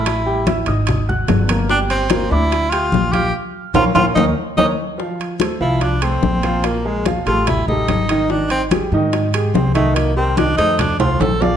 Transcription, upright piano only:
0.00 0.19 A3 medium
0.00 0.19 A4 medium
0.00 0.19 A5 medium
0.26 0.43 G3 medium
0.26 0.43 G4 medium
0.26 0.43 G5 medium
0.47 0.64 E4 medium
0.47 0.64 E5 medium
0.47 0.64 E6 medium
0.67 1.01 D#4 medium
0.67 1.01 D#5 medium
0.67 1.01 D#6 medium
1.09 1.42 F#4 medium
1.09 1.42 F#5 medium
1.09 1.42 F#6 medium
1.50 1.66 A#3 medium
1.50 1.66 A#4 medium
1.50 1.67 A#5 medium
1.70 2.04 G3 medium
1.70 2.04 G4 medium
1.70 2.04 G5 medium
2.11 2.28 A#3 medium
2.11 2.28 A#4 medium
2.11 2.28 A#5 medium
2.31 2.65 D4 medium
2.31 2.65 D5 medium
2.31 2.66 D6 medium
2.72 3.06 G4 medium
2.72 3.06 G5 medium
2.72 3.07 G6 medium
3.14 3.31 F4 medium
3.14 3.31 F5 medium
3.14 3.31 F6 medium
3.75 3.89 A#4 loud
3.75 3.88 C#5 loud
3.75 3.89 F5 medium
3.96 4.09 A#4 medium
3.96 4.10 C#5 medium
3.96 4.09 F5 loud
4.17 4.31 A#4 loud
4.17 4.31 C#5 medium
4.17 4.30 D#5 medium
4.58 4.71 A#4 loud
4.58 4.72 C#5 loud
4.58 4.71 D#5 loud
4.98 5.32 F3 medium
4.98 5.32 F4 medium
4.98 5.33 F5 medium
5.40 5.57 A3 medium
5.40 5.57 A4 medium
5.40 5.57 C5 medium
5.61 5.95 F3 medium
5.61 5.95 F4 medium
5.61 5.95 F5 medium
6.02 6.36 A3 medium
6.02 6.36 A4 medium
6.02 6.36 C5 medium
6.44 6.78 F3 medium
6.44 6.78 F4 medium
6.44 6.78 F5 medium
6.85 7.02 G#3 medium
6.85 7.02 G#4 medium
6.85 7.02 A#4 medium
7.07 7.23 F3 medium
7.07 7.24 F4 medium
7.07 7.24 F5 medium
7.27 7.61 G3 medium
7.27 7.61 G4 medium
7.27 7.61 A4 medium
7.69 8.03 G3 medium
7.69 8.03 G4 medium
7.69 8.03 A4 medium
8.10 8.27 D#3 medium
8.10 8.27 D#4 loud
8.10 8.27 D#5 medium
8.31 8.64 D#3 medium
8.31 8.65 D#4 medium
8.31 8.65 D#5 medium
8.72 8.89 G3 medium
8.72 8.89 G4 medium
8.72 8.89 G#4 medium
8.93 9.27 D#3 medium
8.93 9.27 D#4 medium
8.93 9.27 D#5 medium
9.34 9.68 G#3 medium
9.34 9.68 G4 medium
9.34 9.68 G#4 medium
9.75 10.09 D#3 medium
9.75 10.09 D#4 medium
9.75 10.09 D#5 medium
10.16 10.34 G3 medium
10.16 10.34 G4 medium
10.16 10.34 A#4 medium
10.37 10.54 D#3 medium
10.37 10.54 D#4 medium
10.37 10.55 D#5 medium
10.58 10.92 A3 medium
10.58 10.92 A4 medium
10.58 10.92 C5 medium
10.99 11.33 A3 medium
10.99 11.34 A4 medium
10.99 11.34 C5 medium
11.41 11.56 F3 medium
11.41 11.56 F4 medium
11.41 11.56 F5 medium

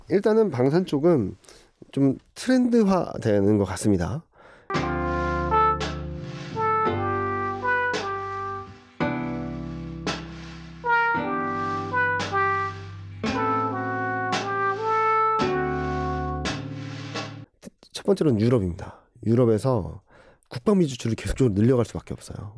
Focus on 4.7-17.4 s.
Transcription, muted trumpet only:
4.70 4.85 G4 medium
4.83 5.50 F4 medium
5.51 5.70 A4 loud
6.55 6.96 A4 medium
6.94 7.62 G4 medium
7.62 8.01 B4 medium
8.00 8.68 G4 medium
10.84 11.25 A#4 loud
11.24 11.90 G4 medium
11.91 12.21 B4 medium
12.31 12.71 G4 medium
13.35 13.73 A4 medium
13.72 14.44 F#4 medium
14.42 14.79 G4 medium
14.77 15.49 A4 medium
15.47 16.49 F#4 medium

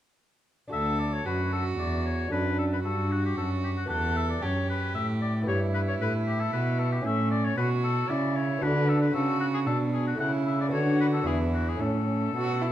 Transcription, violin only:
0.71 1.27 A4 medium
1.26 2.31 F#4 medium
2.32 2.84 D4 soft
2.84 3.88 F#4 medium
3.90 4.44 A4 medium
4.42 5.47 G4 medium
5.47 7.02 E4 medium
7.05 7.57 C#4 medium
7.59 8.12 F#4 medium
8.10 8.63 E4 medium
8.62 9.14 D4 medium
9.14 9.68 F#4 medium
9.66 10.18 D4 medium
10.19 10.71 E4 medium
10.72 11.28 F#4 medium
11.26 11.81 E4 medium
11.79 12.29 C#4 medium
12.35 12.63 F#4 medium
12.62 12.71 E4 medium

